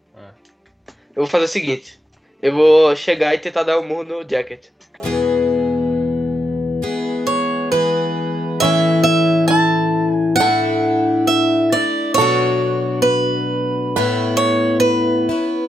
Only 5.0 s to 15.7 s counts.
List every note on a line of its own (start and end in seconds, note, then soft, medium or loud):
5.00 6.82 E2 medium
5.00 6.82 B2 medium
5.00 7.68 E5 medium
5.05 6.81 E3 medium
5.05 6.82 G#3 medium
5.05 6.82 B3 medium
5.05 6.82 G#4 medium
6.82 7.71 E3 medium
6.82 7.71 G#3 medium
6.82 7.72 B3 medium
6.82 7.72 G#4 medium
7.27 7.68 C#5 medium
7.72 8.61 E3 medium
7.72 8.61 G#3 medium
7.72 8.62 B3 medium
7.72 8.62 G#4 medium
7.72 8.64 B4 medium
8.60 10.38 A2 medium
8.60 10.40 E3 medium
8.60 10.40 A3 medium
8.60 9.50 C#4 medium
8.60 10.40 C#4 medium
8.60 9.02 E5 loud
8.65 10.39 E4 medium
9.03 9.46 E5 medium
9.48 10.36 E4 medium
9.48 10.11 A5 medium
10.11 10.35 G#5 medium
10.36 11.73 A2 medium
10.36 11.23 F#5 medium
10.40 11.74 D3 medium
10.40 11.74 A3 medium
10.40 11.74 D4 medium
10.40 11.73 E4 medium
10.40 12.17 A4 medium
11.27 11.74 E5 medium
11.72 12.19 A3 soft
11.72 12.19 D4 soft
11.72 12.18 E4 soft
11.72 12.14 D5 medium
12.14 13.96 B2 medium
12.14 13.96 A4 loud
12.14 13.01 C#5 medium
12.19 13.96 F#3 medium
12.19 13.95 A3 medium
12.19 13.97 D4 medium
12.19 13.98 F#4 medium
13.02 14.36 B4 medium
13.96 15.30 A2 medium
13.96 15.30 A3 medium
13.96 15.30 B3 medium
13.96 15.30 C#4 medium
13.96 15.28 E4 medium
13.96 15.68 B4 medium
14.37 14.79 C#5 medium
14.80 15.68 B4 medium
15.29 15.68 B3 soft
15.29 15.68 C#4 soft
15.29 15.68 E4 soft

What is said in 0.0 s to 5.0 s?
Ah. Eu vou fazer o seguinte. Eu vou chegar e tentar dar um murro no Jacket.